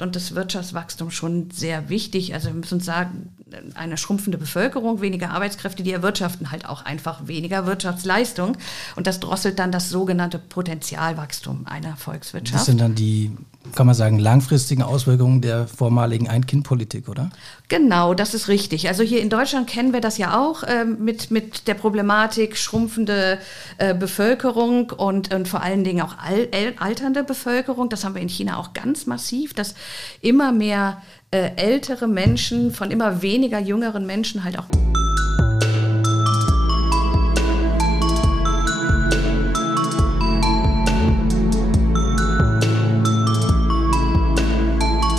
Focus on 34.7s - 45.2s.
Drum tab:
HH |x-----x-----x-----x--xxx|x-----x-----x-----x--xxx|x-----x-----x-----x--xxx|x-----x-----x-----x--x--|
SD |------------o-----------|------------o-----------|------------o-----------|------------o-----------|
BD |o--------o--------------|o--------o--------------|o--------o--------------|o--------o-----o--------|

HH |x-----x-----x-----x--xxx|x-----x-----x-----x--xx-|
SD |------------o-----------|------------o-----------|
BD |o--------o--------------|o--------o--------------|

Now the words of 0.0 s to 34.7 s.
und das Wirtschaftswachstum schon sehr wichtig. Also wir müssen sagen, eine schrumpfende Bevölkerung, weniger Arbeitskräfte, die erwirtschaften halt auch einfach weniger Wirtschaftsleistung. Und das drosselt dann das sogenannte Potenzialwachstum einer Volkswirtschaft. Das sind dann die kann man sagen, langfristigen Auswirkungen der vormaligen Ein-Kind-Politik, oder? Genau, das ist richtig. Also hier in Deutschland kennen wir das ja auch äh, mit, mit der Problematik schrumpfende äh, Bevölkerung und, und vor allen Dingen auch al alternde Bevölkerung. Das haben wir in China auch ganz massiv, dass immer mehr äh, ältere Menschen von immer weniger jüngeren Menschen halt auch